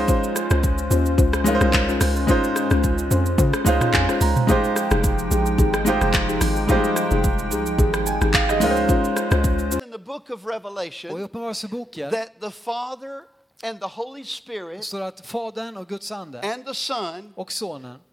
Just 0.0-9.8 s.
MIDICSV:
0, 0, Header, 1, 6, 480
1, 0, Start_track
1, 0, Tempo, 550459
1, 72, Time_signature, 4, 2, 24, 8
1, 8542, End_track
2, 0, Start_track
2, 0, Title_t, "Grand piano"
2, 0, Program_c, 0, 0
2, 0, Control_c, 0, 64, 127
2, 0, Note_on_c, 0, 56, 92
2, 0, Note_on_c, 0, 61, 80
2, 0, Note_on_c, 0, 63, 86
2, 0, Note_on_c, 0, 65, 87
2, 0, Note_on_c, 0, 72, 101
2, 0, Note_on_c, 0, 84, 76
2, 597, Note_off_c, 0, 56, 0
2, 602, Note_off_c, 0, 61, 0
2, 606, Note_off_c, 0, 63, 0
2, 610, Note_off_c, 0, 65, 0
2, 614, Note_off_c, 0, 72, 0
2, 1258, Note_on_c, 0, 56, 96
2, 1266, Note_on_c, 0, 61, 86
2, 1275, Note_on_c, 0, 63, 85
2, 1283, Note_on_c, 0, 65, 85
2, 1292, Note_on_c, 0, 70, 81
2, 1344, Note_off_c, 0, 70, 0
2, 1349, Note_on_c, 0, 72, 102
2, 1850, Note_off_c, 0, 56, 0
2, 1854, Note_off_c, 0, 61, 0
2, 1859, Note_off_c, 0, 63, 0
2, 1863, Note_off_c, 0, 65, 0
2, 1896, Note_off_c, 0, 72, 0
2, 1979, Note_on_c, 0, 56, 93
2, 1987, Note_on_c, 0, 61, 83
2, 1996, Note_on_c, 0, 63, 84
2, 2005, Note_on_c, 0, 65, 84
2, 2013, Note_on_c, 0, 72, 104
2, 2758, Note_off_c, 0, 56, 0
2, 2762, Note_off_c, 0, 61, 0
2, 2766, Note_off_c, 0, 63, 0
2, 2771, Note_off_c, 0, 65, 0
2, 2775, Note_off_c, 0, 72, 0
2, 3179, Note_on_c, 0, 56, 90
2, 3187, Note_on_c, 0, 61, 83
2, 3195, Note_on_c, 0, 63, 83
2, 3196, Note_on_c, 0, 77, 79
2, 3204, Note_on_c, 0, 65, 86
2, 3213, Note_on_c, 0, 72, 100
2, 3417, Note_off_c, 0, 77, 0
2, 3435, Note_on_c, 0, 80, 75
2, 3657, Note_off_c, 0, 80, 0
2, 3676, Note_on_c, 0, 82, 72
2, 3771, Note_off_c, 0, 56, 0
2, 3775, Note_off_c, 0, 61, 0
2, 3779, Note_off_c, 0, 63, 0
2, 3783, Note_off_c, 0, 65, 0
2, 3788, Note_off_c, 0, 72, 0
2, 3897, Note_off_c, 0, 82, 0
2, 3899, Note_on_c, 0, 56, 90
2, 3907, Note_on_c, 0, 63, 86
2, 3915, Note_on_c, 0, 65, 84
2, 3923, Control_c, 0, 64, 0
2, 3924, Note_on_c, 0, 67, 82
2, 3928, Note_off_c, 0, 84, 0
2, 3933, Note_on_c, 0, 72, 101
2, 4071, Control_c, 0, 64, 127
2, 4678, Note_off_c, 0, 56, 0
2, 4682, Note_off_c, 0, 63, 0
2, 4686, Note_off_c, 0, 65, 0
2, 4691, Note_off_c, 0, 67, 0
2, 4695, Note_off_c, 0, 72, 0
2, 5098, Note_on_c, 0, 56, 87
2, 5107, Note_on_c, 0, 63, 81
2, 5116, Note_on_c, 0, 65, 84
2, 5124, Note_on_c, 0, 67, 86
2, 5133, Note_on_c, 0, 72, 96
2, 5690, Note_off_c, 0, 56, 0
2, 5695, Note_off_c, 0, 63, 0
2, 5699, Note_off_c, 0, 65, 0
2, 5703, Note_off_c, 0, 67, 0
2, 5708, Note_off_c, 0, 72, 0
2, 5818, Note_on_c, 0, 55, 73
2, 5826, Note_on_c, 0, 63, 86
2, 5835, Note_on_c, 0, 65, 84
2, 5844, Note_on_c, 0, 67, 85
2, 5852, Note_on_c, 0, 72, 101
2, 5874, Note_on_c, 0, 56, 89
2, 5887, Note_off_c, 0, 55, 0
2, 6602, Note_off_c, 0, 63, 0
2, 6606, Note_off_c, 0, 65, 0
2, 6610, Note_off_c, 0, 67, 0
2, 6614, Note_off_c, 0, 72, 0
2, 6626, Note_off_c, 0, 56, 0
2, 7036, Note_on_c, 0, 80, 70
2, 7262, Note_off_c, 0, 80, 0
2, 7276, Note_on_c, 0, 77, 76
2, 7399, Note_off_c, 0, 77, 0
2, 7408, Note_on_c, 0, 75, 70
2, 7499, Note_on_c, 0, 56, 92
2, 7507, Note_on_c, 0, 61, 84
2, 7516, Note_on_c, 0, 63, 82
2, 7523, Control_c, 0, 64, 0
2, 7524, Note_on_c, 0, 65, 86
2, 7533, Note_on_c, 0, 70, 81
2, 7584, Note_off_c, 0, 70, 0
2, 7590, Note_on_c, 0, 72, 98
2, 7634, Note_off_c, 0, 75, 0
2, 7679, Control_c, 0, 64, 127
2, 8278, Note_off_c, 0, 56, 0
2, 8282, Note_off_c, 0, 61, 0
2, 8286, Note_off_c, 0, 63, 0
2, 8290, Note_off_c, 0, 65, 0
2, 8323, Note_off_c, 0, 72, 0
2, 8542, End_track
3, 0, Start_track
3, 0, Title_t, "Marimba"
3, 0, Program_c, 1, 12
3, 68, Note_on_c, 1, 61, 96
3, 71, Note_on_c, 1, 65, 90
3, 74, Note_on_c, 1, 72, 108
3, 153, Note_off_c, 1, 61, 0
3, 154, Note_off_c, 1, 65, 0
3, 156, Note_off_c, 1, 72, 0
3, 440, Note_on_c, 1, 61, 83
3, 443, Note_on_c, 1, 65, 73
3, 445, Note_on_c, 1, 72, 88
3, 510, Note_off_c, 1, 61, 0
3, 511, Note_off_c, 1, 65, 0
3, 513, Note_off_c, 1, 72, 0
3, 788, Note_on_c, 1, 61, 77
3, 791, Note_on_c, 1, 65, 72
3, 793, Note_on_c, 1, 72, 85
3, 873, Note_off_c, 1, 61, 0
3, 875, Note_off_c, 1, 65, 0
3, 876, Note_off_c, 1, 72, 0
3, 1028, Note_on_c, 1, 61, 100
3, 1031, Note_on_c, 1, 65, 90
3, 1033, Note_on_c, 1, 72, 110
3, 1370, Note_off_c, 1, 61, 0
3, 1371, Note_off_c, 1, 65, 0
3, 1373, Note_off_c, 1, 72, 0
3, 1400, Note_on_c, 1, 61, 78
3, 1403, Note_on_c, 1, 65, 73
3, 1406, Note_on_c, 1, 72, 88
3, 1470, Note_off_c, 1, 61, 0
3, 1472, Note_off_c, 1, 65, 0
3, 1473, Note_off_c, 1, 72, 0
3, 1640, Note_on_c, 1, 61, 80
3, 1643, Note_on_c, 1, 65, 73
3, 1646, Note_on_c, 1, 72, 92
3, 1710, Note_off_c, 1, 61, 0
3, 1712, Note_off_c, 1, 65, 0
3, 1713, Note_off_c, 1, 72, 0
3, 1988, Note_on_c, 1, 61, 96
3, 1990, Note_on_c, 1, 65, 86
3, 1993, Note_on_c, 1, 72, 107
3, 2073, Note_off_c, 1, 61, 0
3, 2074, Note_off_c, 1, 65, 0
3, 2076, Note_off_c, 1, 72, 0
3, 2361, Note_on_c, 1, 61, 84
3, 2363, Note_on_c, 1, 65, 72
3, 2366, Note_on_c, 1, 72, 93
3, 2430, Note_off_c, 1, 61, 0
3, 2431, Note_off_c, 1, 65, 0
3, 2433, Note_off_c, 1, 72, 0
3, 2709, Note_on_c, 1, 61, 77
3, 2711, Note_on_c, 1, 65, 70
3, 2714, Note_on_c, 1, 72, 84
3, 2793, Note_off_c, 1, 61, 0
3, 2795, Note_off_c, 1, 65, 0
3, 2796, Note_off_c, 1, 72, 0
3, 2948, Note_on_c, 1, 61, 95
3, 2951, Note_on_c, 1, 65, 91
3, 2954, Note_on_c, 1, 72, 108
3, 3290, Note_off_c, 1, 61, 0
3, 3291, Note_off_c, 1, 65, 0
3, 3293, Note_off_c, 1, 72, 0
3, 3320, Note_on_c, 1, 61, 80
3, 3323, Note_on_c, 1, 65, 72
3, 3326, Note_on_c, 1, 72, 89
3, 3390, Note_off_c, 1, 61, 0
3, 3392, Note_off_c, 1, 65, 0
3, 3393, Note_off_c, 1, 72, 0
3, 3560, Note_on_c, 1, 61, 81
3, 3563, Note_on_c, 1, 65, 75
3, 3565, Note_on_c, 1, 72, 88
3, 3630, Note_off_c, 1, 61, 0
3, 3631, Note_off_c, 1, 65, 0
3, 3633, Note_off_c, 1, 72, 0
3, 3908, Note_on_c, 1, 63, 98
3, 3911, Note_on_c, 1, 67, 86
3, 3914, Note_on_c, 1, 68, 103
3, 3993, Note_off_c, 1, 63, 0
3, 3995, Note_off_c, 1, 67, 0
3, 3996, Note_off_c, 1, 68, 0
3, 4281, Note_on_c, 1, 63, 81
3, 4283, Note_on_c, 1, 67, 74
3, 4286, Note_on_c, 1, 68, 90
3, 4350, Note_off_c, 1, 63, 0
3, 4352, Note_off_c, 1, 67, 0
3, 4353, Note_off_c, 1, 68, 0
3, 4629, Note_on_c, 1, 63, 78
3, 4632, Note_on_c, 1, 67, 72
3, 4634, Note_on_c, 1, 68, 85
3, 4714, Note_off_c, 1, 63, 0
3, 4715, Note_off_c, 1, 67, 0
3, 4716, Note_off_c, 1, 68, 0
3, 4869, Note_on_c, 1, 63, 97
3, 4872, Note_on_c, 1, 67, 89
3, 4874, Note_on_c, 1, 68, 104
3, 5210, Note_off_c, 1, 63, 0
3, 5212, Note_off_c, 1, 67, 0
3, 5213, Note_off_c, 1, 68, 0
3, 5241, Note_on_c, 1, 63, 80
3, 5244, Note_on_c, 1, 67, 72
3, 5246, Note_on_c, 1, 68, 89
3, 5311, Note_off_c, 1, 63, 0
3, 5312, Note_off_c, 1, 67, 0
3, 5313, Note_off_c, 1, 68, 0
3, 5480, Note_on_c, 1, 63, 81
3, 5483, Note_on_c, 1, 67, 74
3, 5486, Note_on_c, 1, 68, 90
3, 5550, Note_off_c, 1, 63, 0
3, 5551, Note_off_c, 1, 67, 0
3, 5553, Note_off_c, 1, 68, 0
3, 5828, Note_on_c, 1, 63, 96
3, 5831, Note_on_c, 1, 67, 85
3, 5833, Note_on_c, 1, 68, 107
3, 5913, Note_off_c, 1, 63, 0
3, 5914, Note_off_c, 1, 67, 0
3, 5916, Note_off_c, 1, 68, 0
3, 6200, Note_on_c, 1, 63, 79
3, 6203, Note_on_c, 1, 67, 73
3, 6205, Note_on_c, 1, 68, 91
3, 6270, Note_off_c, 1, 63, 0
3, 6271, Note_off_c, 1, 67, 0
3, 6273, Note_off_c, 1, 68, 0
3, 6548, Note_on_c, 1, 63, 78
3, 6551, Note_on_c, 1, 67, 74
3, 6553, Note_on_c, 1, 68, 85
3, 6633, Note_off_c, 1, 63, 0
3, 6634, Note_off_c, 1, 67, 0
3, 6635, Note_off_c, 1, 68, 0
3, 6788, Note_on_c, 1, 63, 98
3, 6791, Note_on_c, 1, 67, 87
3, 6793, Note_on_c, 1, 68, 112
3, 7130, Note_off_c, 1, 63, 0
3, 7131, Note_off_c, 1, 67, 0
3, 7133, Note_off_c, 1, 68, 0
3, 7160, Note_on_c, 1, 63, 80
3, 7163, Note_on_c, 1, 67, 73
3, 7165, Note_on_c, 1, 68, 90
3, 7230, Note_off_c, 1, 63, 0
3, 7231, Note_off_c, 1, 67, 0
3, 7233, Note_off_c, 1, 68, 0
3, 7399, Note_on_c, 1, 63, 80
3, 7402, Note_on_c, 1, 67, 73
3, 7404, Note_on_c, 1, 68, 85
3, 7469, Note_off_c, 1, 63, 0
3, 7471, Note_off_c, 1, 67, 0
3, 7472, Note_off_c, 1, 68, 0
3, 7748, Note_on_c, 1, 61, 92
3, 7750, Note_on_c, 1, 65, 86
3, 7753, Note_on_c, 1, 72, 103
3, 7833, Note_off_c, 1, 61, 0
3, 7834, Note_off_c, 1, 65, 0
3, 7836, Note_off_c, 1, 72, 0
3, 8120, Note_on_c, 1, 61, 81
3, 8123, Note_on_c, 1, 65, 76
3, 8126, Note_on_c, 1, 72, 88
3, 8190, Note_off_c, 1, 61, 0
3, 8191, Note_off_c, 1, 65, 0
3, 8193, Note_off_c, 1, 72, 0
3, 8468, Note_on_c, 1, 61, 79
3, 8471, Note_on_c, 1, 65, 70
3, 8473, Note_on_c, 1, 72, 89
3, 8542, Note_off_c, 1, 61, 0
3, 8542, Note_off_c, 1, 65, 0
3, 8542, Note_off_c, 1, 72, 0
3, 8542, End_track
4, 0, Start_track
4, 0, Title_t, "Analog synth pad"
4, 0, Program_c, 2, 89
4, 0, Note_on_c, 2, 56, 74
4, 0, Note_on_c, 2, 61, 82
4, 0, Note_on_c, 2, 65, 87
4, 0, Note_on_c, 2, 72, 71
4, 3876, Note_off_c, 2, 56, 0
4, 3876, Note_off_c, 2, 65, 0
4, 3876, Note_off_c, 2, 72, 0
4, 3877, Note_off_c, 2, 61, 0
4, 3911, Note_on_c, 2, 53, 81
4, 3911, Note_on_c, 2, 63, 73
4, 3911, Note_on_c, 2, 79, 74
4, 3912, Note_on_c, 2, 56, 89
4, 7476, Note_off_c, 2, 53, 0
4, 7476, Note_off_c, 2, 63, 0
4, 7476, Note_off_c, 2, 79, 0
4, 7477, Note_off_c, 2, 56, 0
4, 7510, Note_on_c, 2, 61, 80
4, 7511, Note_on_c, 2, 56, 75
4, 7511, Note_on_c, 2, 65, 88
4, 7511, Note_on_c, 2, 72, 76
4, 8542, Note_off_c, 2, 56, 0
4, 8542, Note_off_c, 2, 61, 0
4, 8542, Note_off_c, 2, 65, 0
4, 8542, Note_off_c, 2, 72, 0
4, 8542, End_track
5, 0, Start_track
5, 0, Title_t, "Log drum bass"
5, 0, Program_c, 3, 39
5, 443, Note_on_c, 3, 37, 100
5, 775, Note_off_c, 3, 37, 0
5, 791, Note_on_c, 3, 39, 98
5, 1020, Note_off_c, 3, 39, 0
5, 1029, Note_on_c, 3, 37, 93
5, 1384, Note_off_c, 3, 37, 0
5, 1403, Note_on_c, 3, 36, 93
5, 1735, Note_off_c, 3, 36, 0
5, 1752, Note_on_c, 3, 37, 96
5, 1980, Note_off_c, 3, 37, 0
5, 2363, Note_on_c, 3, 37, 99
5, 2695, Note_off_c, 3, 37, 0
5, 2711, Note_on_c, 3, 41, 93
5, 2940, Note_off_c, 3, 41, 0
5, 2949, Note_on_c, 3, 49, 98
5, 3076, Note_off_c, 3, 49, 0
5, 3192, Note_on_c, 3, 37, 97
5, 3317, Note_off_c, 3, 37, 0
5, 3432, Note_on_c, 3, 41, 93
5, 3558, Note_off_c, 3, 41, 0
5, 3671, Note_on_c, 3, 37, 98
5, 3797, Note_off_c, 3, 37, 0
5, 4284, Note_on_c, 3, 29, 106
5, 4615, Note_off_c, 3, 29, 0
5, 4631, Note_on_c, 3, 34, 92
5, 4860, Note_off_c, 3, 34, 0
5, 4869, Note_on_c, 3, 32, 94
5, 5224, Note_off_c, 3, 32, 0
5, 5243, Note_on_c, 3, 29, 90
5, 5575, Note_off_c, 3, 29, 0
5, 5591, Note_on_c, 3, 32, 97
5, 5820, Note_off_c, 3, 32, 0
5, 6203, Note_on_c, 3, 29, 105
5, 6550, Note_on_c, 3, 36, 95
5, 6564, Note_off_c, 3, 29, 0
5, 6779, Note_off_c, 3, 36, 0
5, 6788, Note_on_c, 3, 32, 94
5, 7144, Note_off_c, 3, 32, 0
5, 7163, Note_on_c, 3, 32, 93
5, 7511, Note_on_c, 3, 37, 105
5, 7524, Note_off_c, 3, 32, 0
5, 7739, Note_off_c, 3, 37, 0
5, 8122, Note_on_c, 3, 37, 101
5, 8471, Note_on_c, 3, 39, 105
5, 8484, Note_off_c, 3, 37, 0
5, 8542, Note_off_c, 3, 39, 0
5, 8542, End_track
6, 0, Start_track
6, 0, Title_t, "Drums"
6, 71, Note_on_c, 9, 36, 119
6, 72, Note_on_c, 9, 82, 88
6, 159, Note_off_c, 9, 36, 0
6, 159, Note_off_c, 9, 82, 0
6, 206, Note_on_c, 9, 82, 56
6, 294, Note_off_c, 9, 82, 0
6, 312, Note_on_c, 9, 37, 88
6, 315, Note_on_c, 9, 82, 105
6, 400, Note_off_c, 9, 37, 0
6, 402, Note_off_c, 9, 82, 0
6, 439, Note_on_c, 9, 82, 61
6, 445, Note_on_c, 9, 37, 96
6, 526, Note_off_c, 9, 82, 0
6, 532, Note_off_c, 9, 37, 0
6, 553, Note_on_c, 9, 82, 83
6, 554, Note_on_c, 9, 36, 97
6, 640, Note_off_c, 9, 82, 0
6, 641, Note_off_c, 9, 36, 0
6, 682, Note_on_c, 9, 82, 58
6, 769, Note_off_c, 9, 82, 0
6, 794, Note_on_c, 9, 82, 104
6, 881, Note_off_c, 9, 82, 0
6, 922, Note_on_c, 9, 82, 56
6, 1009, Note_off_c, 9, 82, 0
6, 1029, Note_on_c, 9, 36, 117
6, 1034, Note_on_c, 9, 82, 78
6, 1116, Note_off_c, 9, 36, 0
6, 1121, Note_off_c, 9, 82, 0
6, 1163, Note_on_c, 9, 37, 106
6, 1163, Note_on_c, 9, 82, 50
6, 1250, Note_off_c, 9, 37, 0
6, 1250, Note_off_c, 9, 82, 0
6, 1273, Note_on_c, 9, 82, 109
6, 1361, Note_off_c, 9, 82, 0
6, 1404, Note_on_c, 9, 82, 51
6, 1405, Note_on_c, 9, 37, 96
6, 1491, Note_off_c, 9, 82, 0
6, 1492, Note_off_c, 9, 37, 0
6, 1510, Note_on_c, 9, 82, 74
6, 1512, Note_on_c, 9, 36, 99
6, 1512, Note_on_c, 9, 39, 95
6, 1598, Note_off_c, 9, 82, 0
6, 1599, Note_off_c, 9, 39, 0
6, 1600, Note_off_c, 9, 36, 0
6, 1649, Note_on_c, 9, 82, 63
6, 1736, Note_off_c, 9, 82, 0
6, 1751, Note_on_c, 9, 37, 105
6, 1751, Note_on_c, 9, 46, 83
6, 1751, Note_on_c, 9, 82, 101
6, 1838, Note_off_c, 9, 37, 0
6, 1839, Note_off_c, 9, 46, 0
6, 1839, Note_off_c, 9, 82, 0
6, 1884, Note_on_c, 9, 82, 49
6, 1971, Note_off_c, 9, 82, 0
6, 1991, Note_on_c, 9, 36, 113
6, 1993, Note_on_c, 9, 82, 84
6, 2079, Note_off_c, 9, 36, 0
6, 2080, Note_off_c, 9, 82, 0
6, 2126, Note_on_c, 9, 82, 57
6, 2214, Note_off_c, 9, 82, 0
6, 2232, Note_on_c, 9, 37, 89
6, 2234, Note_on_c, 9, 82, 104
6, 2319, Note_off_c, 9, 37, 0
6, 2321, Note_off_c, 9, 82, 0
6, 2358, Note_on_c, 9, 82, 61
6, 2364, Note_on_c, 9, 37, 94
6, 2445, Note_off_c, 9, 82, 0
6, 2451, Note_off_c, 9, 37, 0
6, 2473, Note_on_c, 9, 82, 83
6, 2474, Note_on_c, 9, 36, 98
6, 2560, Note_off_c, 9, 82, 0
6, 2561, Note_off_c, 9, 36, 0
6, 2602, Note_on_c, 9, 82, 57
6, 2689, Note_off_c, 9, 82, 0
6, 2713, Note_on_c, 9, 82, 108
6, 2800, Note_off_c, 9, 82, 0
6, 2841, Note_on_c, 9, 82, 58
6, 2929, Note_off_c, 9, 82, 0
6, 2949, Note_on_c, 9, 36, 115
6, 2953, Note_on_c, 9, 82, 80
6, 3036, Note_off_c, 9, 36, 0
6, 3040, Note_off_c, 9, 82, 0
6, 3083, Note_on_c, 9, 37, 107
6, 3083, Note_on_c, 9, 82, 49
6, 3170, Note_off_c, 9, 37, 0
6, 3170, Note_off_c, 9, 82, 0
6, 3192, Note_on_c, 9, 82, 112
6, 3280, Note_off_c, 9, 82, 0
6, 3322, Note_on_c, 9, 45, 67
6, 3324, Note_on_c, 9, 82, 48
6, 3325, Note_on_c, 9, 37, 93
6, 3409, Note_off_c, 9, 45, 0
6, 3411, Note_off_c, 9, 82, 0
6, 3412, Note_off_c, 9, 37, 0
6, 3431, Note_on_c, 9, 82, 76
6, 3432, Note_on_c, 9, 36, 95
6, 3432, Note_on_c, 9, 39, 95
6, 3518, Note_off_c, 9, 82, 0
6, 3520, Note_off_c, 9, 36, 0
6, 3520, Note_off_c, 9, 39, 0
6, 3566, Note_on_c, 9, 37, 85
6, 3569, Note_on_c, 9, 82, 59
6, 3653, Note_off_c, 9, 37, 0
6, 3656, Note_off_c, 9, 82, 0
6, 3672, Note_on_c, 9, 46, 80
6, 3672, Note_on_c, 9, 82, 106
6, 3759, Note_off_c, 9, 46, 0
6, 3759, Note_off_c, 9, 82, 0
6, 3804, Note_on_c, 9, 45, 89
6, 3804, Note_on_c, 9, 82, 49
6, 3891, Note_off_c, 9, 82, 0
6, 3892, Note_off_c, 9, 45, 0
6, 3912, Note_on_c, 9, 36, 116
6, 3913, Note_on_c, 9, 82, 86
6, 3999, Note_off_c, 9, 36, 0
6, 4000, Note_off_c, 9, 82, 0
6, 4047, Note_on_c, 9, 82, 55
6, 4134, Note_off_c, 9, 82, 0
6, 4152, Note_on_c, 9, 37, 87
6, 4155, Note_on_c, 9, 82, 101
6, 4240, Note_off_c, 9, 37, 0
6, 4242, Note_off_c, 9, 82, 0
6, 4279, Note_on_c, 9, 82, 59
6, 4285, Note_on_c, 9, 37, 98
6, 4366, Note_off_c, 9, 82, 0
6, 4372, Note_off_c, 9, 37, 0
6, 4393, Note_on_c, 9, 82, 87
6, 4394, Note_on_c, 9, 36, 101
6, 4481, Note_off_c, 9, 36, 0
6, 4481, Note_off_c, 9, 82, 0
6, 4522, Note_on_c, 9, 82, 58
6, 4609, Note_off_c, 9, 82, 0
6, 4634, Note_on_c, 9, 82, 103
6, 4721, Note_off_c, 9, 82, 0
6, 4762, Note_on_c, 9, 82, 57
6, 4849, Note_off_c, 9, 82, 0
6, 4869, Note_on_c, 9, 36, 120
6, 4873, Note_on_c, 9, 82, 78
6, 4956, Note_off_c, 9, 36, 0
6, 4960, Note_off_c, 9, 82, 0
6, 5003, Note_on_c, 9, 37, 100
6, 5003, Note_on_c, 9, 82, 52
6, 5090, Note_off_c, 9, 37, 0
6, 5090, Note_off_c, 9, 82, 0
6, 5113, Note_on_c, 9, 82, 108
6, 5200, Note_off_c, 9, 82, 0
6, 5243, Note_on_c, 9, 82, 51
6, 5245, Note_on_c, 9, 37, 91
6, 5331, Note_off_c, 9, 82, 0
6, 5332, Note_off_c, 9, 37, 0
6, 5350, Note_on_c, 9, 82, 74
6, 5351, Note_on_c, 9, 39, 96
6, 5352, Note_on_c, 9, 36, 99
6, 5437, Note_off_c, 9, 82, 0
6, 5438, Note_off_c, 9, 39, 0
6, 5439, Note_off_c, 9, 36, 0
6, 5488, Note_on_c, 9, 82, 63
6, 5575, Note_off_c, 9, 82, 0
6, 5590, Note_on_c, 9, 37, 104
6, 5591, Note_on_c, 9, 46, 85
6, 5591, Note_on_c, 9, 82, 105
6, 5678, Note_off_c, 9, 37, 0
6, 5678, Note_off_c, 9, 46, 0
6, 5678, Note_off_c, 9, 82, 0
6, 5723, Note_on_c, 9, 82, 50
6, 5810, Note_off_c, 9, 82, 0
6, 5831, Note_on_c, 9, 36, 118
6, 5832, Note_on_c, 9, 82, 83
6, 5918, Note_off_c, 9, 36, 0
6, 5919, Note_off_c, 9, 82, 0
6, 5966, Note_on_c, 9, 82, 55
6, 6053, Note_off_c, 9, 82, 0
6, 6072, Note_on_c, 9, 37, 89
6, 6074, Note_on_c, 9, 82, 102
6, 6159, Note_off_c, 9, 37, 0
6, 6161, Note_off_c, 9, 82, 0
6, 6198, Note_on_c, 9, 82, 60
6, 6285, Note_off_c, 9, 82, 0
6, 6313, Note_on_c, 9, 82, 82
6, 6314, Note_on_c, 9, 36, 96
6, 6400, Note_off_c, 9, 82, 0
6, 6401, Note_off_c, 9, 36, 0
6, 6441, Note_on_c, 9, 82, 56
6, 6528, Note_off_c, 9, 82, 0
6, 6553, Note_on_c, 9, 82, 104
6, 6640, Note_off_c, 9, 82, 0
6, 6681, Note_on_c, 9, 82, 54
6, 6768, Note_off_c, 9, 82, 0
6, 6788, Note_on_c, 9, 36, 115
6, 6793, Note_on_c, 9, 82, 79
6, 6876, Note_off_c, 9, 36, 0
6, 6880, Note_off_c, 9, 82, 0
6, 6921, Note_on_c, 9, 37, 103
6, 6922, Note_on_c, 9, 82, 50
6, 7009, Note_off_c, 9, 37, 0
6, 7009, Note_off_c, 9, 82, 0
6, 7032, Note_on_c, 9, 82, 114
6, 7119, Note_off_c, 9, 82, 0
6, 7163, Note_on_c, 9, 82, 49
6, 7164, Note_on_c, 9, 37, 93
6, 7250, Note_off_c, 9, 82, 0
6, 7251, Note_off_c, 9, 37, 0
6, 7269, Note_on_c, 9, 82, 75
6, 7271, Note_on_c, 9, 36, 94
6, 7271, Note_on_c, 9, 39, 98
6, 7356, Note_off_c, 9, 82, 0
6, 7358, Note_off_c, 9, 39, 0
6, 7359, Note_off_c, 9, 36, 0
6, 7405, Note_on_c, 9, 37, 86
6, 7408, Note_on_c, 9, 82, 64
6, 7492, Note_off_c, 9, 37, 0
6, 7495, Note_off_c, 9, 82, 0
6, 7510, Note_on_c, 9, 46, 85
6, 7510, Note_on_c, 9, 82, 104
6, 7597, Note_off_c, 9, 46, 0
6, 7597, Note_off_c, 9, 82, 0
6, 7643, Note_on_c, 9, 82, 50
6, 7730, Note_off_c, 9, 82, 0
6, 7751, Note_on_c, 9, 36, 115
6, 7752, Note_on_c, 9, 82, 83
6, 7838, Note_off_c, 9, 36, 0
6, 7839, Note_off_c, 9, 82, 0
6, 7886, Note_on_c, 9, 82, 53
6, 7973, Note_off_c, 9, 82, 0
6, 7992, Note_on_c, 9, 37, 87
6, 7994, Note_on_c, 9, 82, 101
6, 8079, Note_off_c, 9, 37, 0
6, 8081, Note_off_c, 9, 82, 0
6, 8118, Note_on_c, 9, 82, 62
6, 8124, Note_on_c, 9, 37, 100
6, 8206, Note_off_c, 9, 82, 0
6, 8212, Note_off_c, 9, 37, 0
6, 8233, Note_on_c, 9, 36, 104
6, 8233, Note_on_c, 9, 82, 83
6, 8320, Note_off_c, 9, 36, 0
6, 8320, Note_off_c, 9, 82, 0
6, 8361, Note_on_c, 9, 82, 55
6, 8448, Note_off_c, 9, 82, 0
6, 8473, Note_on_c, 9, 82, 110
6, 8542, Note_off_c, 9, 82, 0
6, 8542, End_track
0, 0, End_of_file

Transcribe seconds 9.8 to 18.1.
in the book of Och i Revelation Uppenbarelseboken that the Father and the Holy Spirit står att Fadern och Guds ande and the Son och Sonen